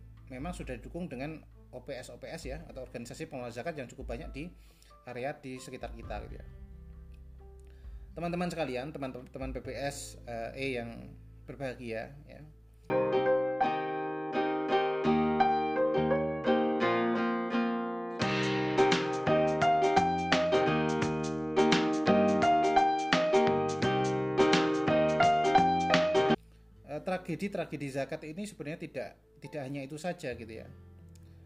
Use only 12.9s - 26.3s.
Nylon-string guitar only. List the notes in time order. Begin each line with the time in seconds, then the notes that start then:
Already playing: C3 D#3 C4 D#4 G4
13.12 C4 D#4 G4
13.62 D#3 C4 D#4 G4
14.33 D#3 C4 D#4 G4
14.68 D#3 C4 D#4 G4
15.04 D#3 A#3 D#4 G4
15.94 A#3 D#4 G4
16.44 D#3 A#3 D#4 G4
16.80 A#2 F3 A#3 C4 F4
17.15 F3 A#3 C4 F4
17.50 F3 A#3 C4 F4
18.19 D#3 C4 D#4 G4
18.78 C3 D#3 C4 D#4 G4
19.26 D#3 C4 D#4 G4
19.82 C4 D#4 G4
20.52 C3 D#3 C4 D#4 G4
20.66 D#3 A#3 D#4 G4
21.56 D#3 A#3 D#4 G4
22.06 D#3 A#3 D#4 G4
22.63 A#3 D#4 G4
23.33 D#3 A#3 D#4 G4
23.82 D#3 C4 D#4 G4
24.38 C3 D#3 C4 D#4 G4
24.87 D#3 C4 D#4
24.91 G4
25.44 C4 D#4 G4
26.14 C3 D#3 C4 D#4 G4
26.29 D#3 A#3 D#4 G4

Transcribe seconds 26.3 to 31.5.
Uh, tragedi tragedi zakat ini sebenarnya tidak tidak hanya itu saja gitu ya.